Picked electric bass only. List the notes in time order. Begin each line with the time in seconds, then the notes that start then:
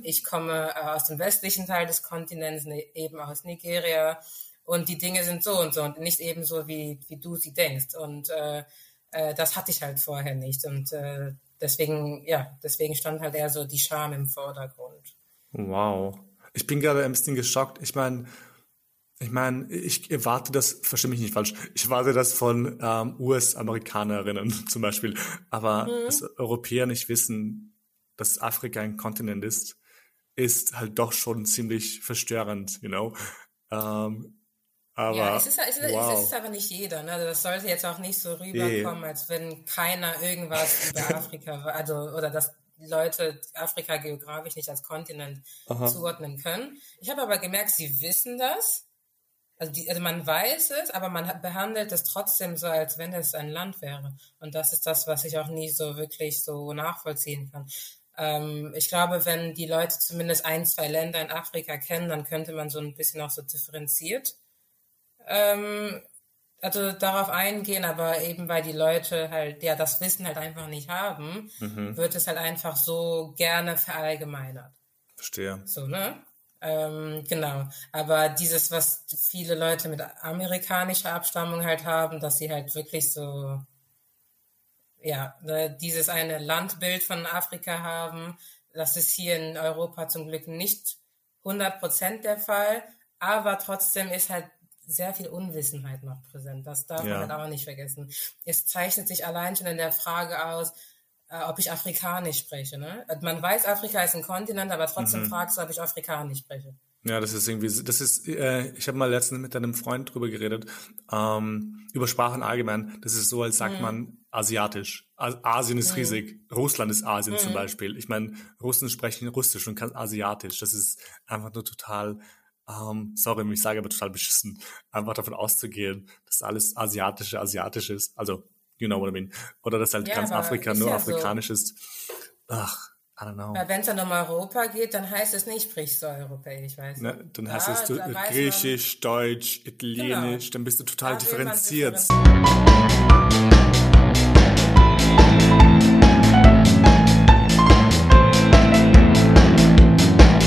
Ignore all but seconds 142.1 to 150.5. Already playing: B1
142.25 F#2
142.46 B1
142.67 A2
142.88 B1
143.10 B1
143.30 A2
143.51 B1
143.71 B1
143.94 B1
144.13 B1
144.35 G#1
144.55 A1
144.77 A1
144.96 A1
145.19 A1
145.38 A1
145.60 E2
145.80 A1
146.02 F#2
146.22 A1
146.44 A1
146.65 F#2
146.86 A1
147.06 A1
147.28 A1
147.48 A1
147.70 A2
147.90 E2
148.12 A1
148.32 A1
148.53 A1
148.74 A1
148.94 E2
149.16 A1
149.36 F#2
149.57 A1
149.78 A1
149.98 F#2
150.20 A1
150.40 A1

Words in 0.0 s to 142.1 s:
Ich komme äh, aus dem westlichen Teil des Kontinents, ne, eben aus Nigeria. Und die Dinge sind so und so und nicht eben so, wie, wie du sie denkst. Und äh, äh, das hatte ich halt vorher nicht. Und äh, deswegen, ja, deswegen stand halt eher so die Scham im Vordergrund. Wow. Ich bin gerade ein bisschen geschockt. Ich meine, Ich meine, ich erwarte das, verstehe mich nicht falsch, ich erwarte das von ähm, US-Amerikanerinnen zum Beispiel. Aber mhm. dass Europäer nicht wissen, dass Afrika ein Kontinent ist, ist halt doch schon ziemlich verstörend, you know. Ähm, aber, ja, es ist, es, ist, wow. es ist aber nicht jeder. Ne? Also das sollte jetzt auch nicht so rüberkommen, als wenn keiner irgendwas über Afrika, also oder dass Leute Afrika geografisch nicht als Kontinent Aha. zuordnen können. Ich habe aber gemerkt, sie wissen das. Also, die, also man weiß es, aber man behandelt es trotzdem so, als wenn es ein Land wäre. Und das ist das, was ich auch nie so wirklich so nachvollziehen kann. Ähm, ich glaube, wenn die Leute zumindest ein, zwei Länder in Afrika kennen, dann könnte man so ein bisschen auch so differenziert ähm, also darauf eingehen, aber eben weil die Leute halt ja das Wissen halt einfach nicht haben, mhm. wird es halt einfach so gerne verallgemeinert. Verstehe. So, ne? Ähm, genau. Aber dieses, was viele Leute mit amerikanischer Abstammung halt haben, dass sie halt wirklich so, ja, ne, dieses eine Landbild von Afrika haben, das ist hier in Europa zum Glück nicht 100 Prozent der Fall, aber trotzdem ist halt sehr viel Unwissenheit noch präsent. Das darf ja. man halt auch nicht vergessen. Es zeichnet sich allein schon in der Frage aus, äh, ob ich Afrikanisch spreche. Ne? Man weiß, Afrika ist ein Kontinent, aber trotzdem mhm. fragst du, ob ich Afrikanisch spreche. Ja, das ist irgendwie, das ist, äh, ich habe mal letztens mit einem Freund drüber geredet, ähm, über Sprachen allgemein. Das ist so, als sagt mhm. man asiatisch. Asien ist mhm. riesig. Russland ist Asien mhm. zum Beispiel. Ich meine, Russen sprechen Russisch und kann asiatisch. Das ist einfach nur total ähm, sorry, ich sage aber total beschissen, einfach davon auszugehen, dass alles asiatische asiatisch ist. Also, you know what I mean. Oder dass halt ja, ganz Afrika nur ja afrikanisch so. ist. Ach, I don't know. Wenn es dann um Europa geht, dann heißt es nicht, sprichst du europäisch, weißt du? Ne, dann heißt es du, Griechisch, man, Deutsch, Italienisch, genau. dann bist du total da differenziert.